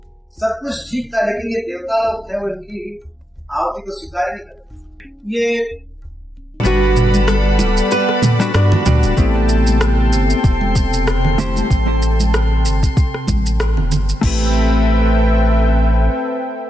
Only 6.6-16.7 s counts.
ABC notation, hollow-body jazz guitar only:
X:1
M:4/4
L:1/16
Q:"Swing 16ths" 1/4=95
K:Ador
V:1 name="Hollow-body jazz guitar"
[G,B,DFB]8- [G,B,DFB]3 [G,B,DFB] [G,B,DFd]2 [G,B,DFd]2 | [A,B,CEG]12- [A,B,CEG]2 [A,CEGc]2 | z16 | [A,CEGB]16 |]